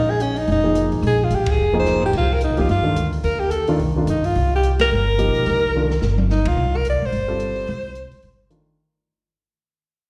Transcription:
Already playing: A#1 D#4
0.10 G#4
0.20 C#4, closed hi-hat
0.36 D#4, open hi-hat
0.47 F1, open hi-hat
0.51 D#4
0.64 F3 A#3 D#4 G#4
0.75 closed hi-hat
0.92 A1, open hi-hat
1.02 A#1, open hi-hat
1.07 G#4
1.24 F4
1.30 A1, closed hi-hat
1.34 G4
1.46 kick, ride
1.51 G#4
1.57 F1
1.73 F3 A#3 D#4 G#4
1.79 C5
1.85 snare
2.02 floor tom
2.06 G4
2.13 C2, kick, crash
2.17 F4
2.33 A#4
2.41 D#4, closed hi-hat
2.50 D2
2.57 C#2 F3 A#3 D#4 F4 G4, open hi-hat
2.69 G2 F4, open hi-hat
2.83 D#3 A3 D4 F4
2.96 D2, closed hi-hat
3.13 open hi-hat
3.24 D#2 A#4, open hi-hat
3.40 G4
3.51 A4, closed hi-hat
3.68 D#3 A3 D4 F4, open hi-hat
3.79 C2, open hi-hat
3.96 D#3 A3 D4 F4
4.07 G2 D#4, closed hi-hat
4.24 F4, open hi-hat
4.35 C2, open hi-hat
4.55 G4
4.63 closed hi-hat
4.79 A#4, snare, ride
4.91 G1
5.18 F3 A#3 D#4 G4, closed hi-hat
5.28 A#1
5.35 B1, open hi-hat
5.46 C2, open hi-hat
5.75 D#3 A3 D4 F4
5.90 snare
6.01 G1, snare
6.18 mid tom
6.30 D#4, snare
6.45 B1 F4, kick, ride
6.57 C2
6.77 A#4
6.85 closed hi-hat
6.90 D5
7.02 A#1 C5
7.12 G1, open hi-hat
7.28 G3 C4 F4 A4
7.40 closed hi-hat
7.56 open hi-hat
7.67 C2, open hi-hat
7.95 closed hi-hat
8.12 muted upright bass stroke, open hi-hat
8.23 G1, open hi-hat
8.50 D#3 A3 D4 F4, closed hi-hat

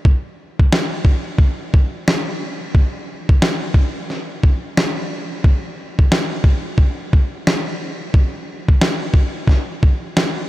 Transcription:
0.05 kick
0.59 kick
0.72 snare
1.05 kick
1.38 kick
1.74 kick
2.08 snare
2.75 kick
3.29 kick
3.42 snare
3.74 kick
4.10 snare
4.43 kick
4.77 snare
5.44 kick
5.99 kick
6.12 snare
6.44 kick
6.78 kick
7.13 kick
7.47 snare
8.14 kick
8.68 kick
8.81 snare
9.14 kick
9.47 kick, snare
9.83 kick
10.17 snare

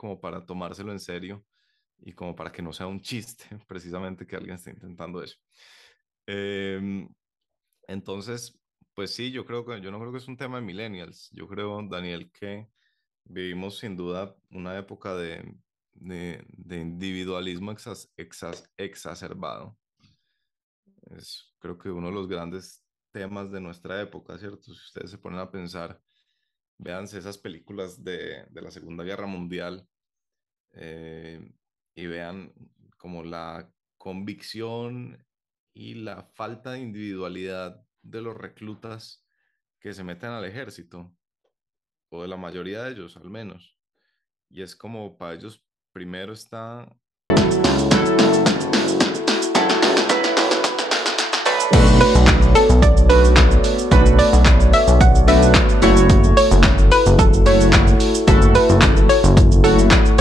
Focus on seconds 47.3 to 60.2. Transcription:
Already playing: F#1 F#3 E4 F#4 A4
47.37 kick, snare, closed hi-hat, shaker
47.51 shaker
47.64 C#2, snare, open hi-hat, shaker
47.79 shaker
47.91 F#3 E4 A4, kick, snare, closed hi-hat, shaker
48.06 shaker
48.19 F#1, snare, open hi-hat, shaker
48.33 shaker
48.46 kick, snare, closed hi-hat, shaker
48.61 shaker
48.73 snare, open hi-hat, shaker
48.88 shaker
49.00 kick, snare, closed hi-hat, shaker
49.15 shaker
49.28 snare, open hi-hat, shaker
49.42 shaker
49.55 F#1 F#3 E4 A4, kick, snare, closed hi-hat, shaker
49.69 snare, shaker
49.82 C#2, snare, open hi-hat, shaker
49.97 snare, shaker
50.09 F#3 E4 B4, kick, snare, closed hi-hat, shaker
50.24 snare, shaker
50.37 F#1, snare, open hi-hat, shaker
50.51 snare, shaker
50.64 kick, snare, closed hi-hat, shaker
50.79 snare, shaker
50.91 snare, open hi-hat, shaker
51.06 snare, shaker
51.19 snare, closed hi-hat, shaker
51.33 snare, shaker
51.46 B1 A3 B3 D4 F#4 B4 C#5 D5, open hi-hat, shaker
51.60 shaker
51.73 B1 A3 B3 D4 F#4 A4 B4 C#5 D5, kick, closed hi-hat, crash, shaker
51.87 shaker
52.01 B4, open hi-hat, shaker
52.15 B1, shaker
52.27 kick, snare, clap, closed hi-hat, shaker
52.42 shaker
52.55 A4, open hi-hat, shaker
52.70 B1, shaker
52.82 D5, kick, closed hi-hat, shaker
52.97 shaker
53.09 A3 D4 F#4 B4, open hi-hat, shaker
53.25 shaker
53.36 kick, snare, clap, closed hi-hat, shaker
53.51 shaker
53.64 open hi-hat, shaker
53.79 shaker
53.91 B1 A3 D4 F#4 B4, kick, closed hi-hat, shaker
54.06 shaker
54.19 D5, open hi-hat, shaker
54.33 B1, shaker
54.45 kick, snare, clap, closed hi-hat, shaker
54.60 shaker
54.73 E5, open hi-hat, shaker
54.88 B1, shaker
55.01 F#5, kick, closed hi-hat, shaker
55.15 shaker
55.27 A3 D4 F#4 B4 E5, open hi-hat, shaker
55.42 shaker
55.54 kick, snare, clap, closed hi-hat, shaker
55.69 shaker
55.82 F#1 A3 E4 F#4 A4 C#5, open hi-hat, shaker
55.97 shaker
56.10 kick, closed hi-hat, shaker
56.24 shaker
56.37 C#5, open hi-hat, shaker
56.51 F#1, shaker
56.63 kick, snare, clap, closed hi-hat, shaker
56.78 shaker
56.91 B4, open hi-hat, shaker
57.06 F#1, shaker
57.19 A4, kick, closed hi-hat, shaker
57.33 shaker
57.46 A3 E4 F#4 C#5, open hi-hat, shaker
57.61 shaker
57.73 kick, snare, clap, closed hi-hat, shaker
57.87 shaker
58.00 open hi-hat, shaker
58.15 shaker
58.27 F#1 A3 E4 F#4 A4, kick, closed hi-hat, shaker
58.42 shaker
58.55 B4, open hi-hat, shaker
58.69 F#1, shaker
58.81 kick, snare, clap, closed hi-hat, shaker
58.97 shaker
59.09 C#5, open hi-hat, shaker
59.24 F#1, shaker
59.37 kick, closed hi-hat, shaker
59.52 shaker
59.64 A3 E4 F#4 A4 C#5, open hi-hat, shaker
59.79 shaker
59.91 kick, snare, clap, closed hi-hat, shaker
60.06 shaker

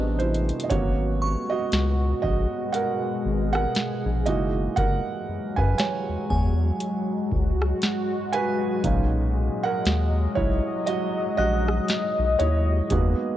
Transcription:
Already playing: A1 C3 G3 A3 B3 C4 D4 G4
0.19 E4 C5, closed hi-hat
0.34 closed hi-hat
0.49 closed hi-hat
0.60 D#5, closed hi-hat
0.70 G#1 B2 F#3 G#3 A#3 B3 C#4 F#4 C#5, kick, closed hi-hat
1.22 C#6
1.50 F#4 D#5
1.72 C#2, snare, closed hi-hat
2.22 A#1 F#4 D#5, kick
2.73 G#4 A#4 F#5, closed hi-hat
3.25 G#1
3.53 A#4 F#5, cross-stick
3.75 snare, closed hi-hat
4.06 A#1
4.26 F#1 E3 F#3 G#3 A#3 D#4 F#4 D#5, closed hi-hat
4.76 F#1 A#4 F#5, kick, closed hi-hat
5.29 F#2
5.56 F#2 B4 G#5, kick
5.78 C#5 G#5, snare, closed hi-hat
6.09 E2
6.30 E2 F#4 G#5, kick
6.80 closed hi-hat
7.32 C#2, kick
7.62 cross-stick
7.82 snare, closed hi-hat
8.33 B4 G#5, closed hi-hat
8.83 B1 A#2 F#3 C#4 D#4 D#5, kick, closed hi-hat
9.63 A#4 F#5
9.85 D#2, snare, closed hi-hat
10.35 B1 E4 C#5, kick
10.86 F#4 D#5, closed hi-hat
11.37 A#1 F#4 D#5 F#6
11.68 cross-stick
11.88 snare, closed hi-hat
12.19 B1
12.39 D#2 E4 C#5, closed hi-hat
12.90 E2 D#3 G#3 A#3 B3 D#4 F#4 G#4 A#4, kick, closed hi-hat

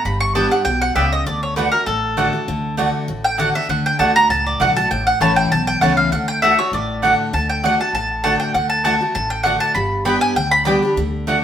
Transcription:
0.05 G1 G2 B5
0.20 C#6
0.35 G3 B3 D4 G4 D5 G5 A5
0.51 D4 G4 F#5
0.65 B1 B2 G5
0.82 F#5
0.95 C#2 C#3 B3 G4 D5 E5 G5
1.12 D#5
1.26 D2 D3 D5
1.43 C#5
1.56 D3 A3 D4 F#4 B4 D5 F#5
1.72 D4 F#4 A#4
1.86 A1 A2 A4
2.17 D3 A3 D4 F#4 D5 F#5
2.33 D4 F#4
2.48 D2 D3
2.77 D3 A3 D4 F#4 D5 F#5
3.08 A1 A2
3.24 G5
3.38 D3 A3 D4 F#4 D5 F#5
3.54 D4 F#4 E5
3.69 D2 D3 F#5
3.86 G5
3.99 D2 D3 A3 D4 F#4 D5 F#5 A5
4.16 D4 F#4 A#5
4.29 C#2 A2 A5
4.46 D5
4.60 B1 D3 A3 D4 F#4 D5 F#5
4.76 D4 F#4 A5
4.91 A1 A2 G5
5.07 F#5
5.20 A1 E3 A3 C#4 E4 C#5 A5
5.36 G5
5.51 B1 E2 A5
5.67 G5
5.81 C#2 E3 A3 C#4 E4 C#5 F#5 A5
5.97 F5
6.11 D2 D3 F#5
6.28 G5
6.42 D3 A3 D4 F#4 D5 E5 F#5
6.58 D4 F#4 C#5
6.72 A1 A2 D5
7.02 D3 A3 D4 F#4 D5 F#5
7.33 D2 D3 A5
7.50 G5
7.63 D3 A3 D4 F#4 D5 F#5
7.80 D4 F#4 A5
7.93 A1 A2 A5
8.24 D3 A3 D4 F#4 D5 F#5 A5
8.40 G5
8.54 D2 D3 F#5
8.70 A5
8.84 D3 A3 D4 F#4 D5 F#5 A5
9.01 D4 F#4
9.15 A1 A2 A5
9.30 G5
9.43 D3 A3 D4 F#4 D5 F#5
9.60 A5
9.75 G1 G2 B5
10.05 G3 B3 D4 G4 D5 G5 B5
10.21 G#5
10.35 D2 D3 G5
10.51 B5
10.65 G3 B3 D4 G4 D5 G5 B5
10.82 D4 G4
10.96 D2 D3
11.27 D3 A3 D4 F#4 D5 F#5

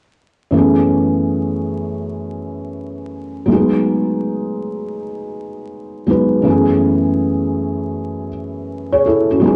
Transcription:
0.51 F#2 E3 A3
0.55 B3 C#4 G#4
3.46 F#3 G#3 A3
3.52 D#4 G#4
3.56 B3
6.06 F#3 G#3 B3 D#4
6.11 B4
6.42 F#2 E3 A3
6.47 B3 C#4 G#4
8.92 G#4 C#5
9.06 E4 A4
9.31 C#4 F#4
9.40 F#3 G#3 B3
9.45 D#4 G#4

